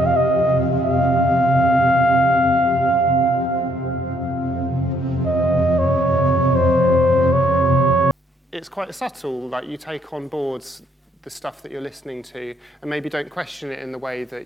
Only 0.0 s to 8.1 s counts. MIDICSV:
0, 0, Header, 1, 3, 480
1, 0, Start_track
1, 0, Tempo, 500000
1, 7786, End_track
2, 0, Start_track
2, 0, Title_t, "Flugelhorn"
2, 0, Program_c, 0, 56
2, 55, Note_on_c, 0, 77, 63
2, 157, Note_on_c, 0, 75, 68
2, 171, Note_off_c, 0, 77, 0
2, 564, Note_off_c, 0, 75, 0
2, 818, Note_on_c, 0, 77, 82
2, 3568, Note_off_c, 0, 77, 0
2, 5048, Note_on_c, 0, 75, 64
2, 5553, Note_on_c, 0, 73, 70
2, 5568, Note_off_c, 0, 75, 0
2, 6290, Note_on_c, 0, 72, 71
2, 6304, Note_off_c, 0, 73, 0
2, 7032, Note_on_c, 0, 73, 80
2, 7047, Note_off_c, 0, 72, 0
2, 7786, Note_off_c, 0, 73, 0
2, 7786, End_track
3, 0, Start_track
3, 0, Title_t, "Ambient pad"
3, 0, Program_c, 1, 92
3, 0, Note_on_c, 1, 41, 56
3, 0, Note_on_c, 1, 48, 59
3, 3155, Note_off_c, 1, 48, 0
3, 3158, Note_off_c, 1, 41, 0
3, 3167, Note_on_c, 1, 48, 62
3, 3170, Note_on_c, 1, 41, 63
3, 7786, Note_off_c, 1, 41, 0
3, 7786, Note_off_c, 1, 48, 0
3, 7786, End_track
0, 0, End_of_file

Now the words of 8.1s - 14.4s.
it's quite subtle, like, you take on boards the stuff that you're listening to and maybe don't question it in the way that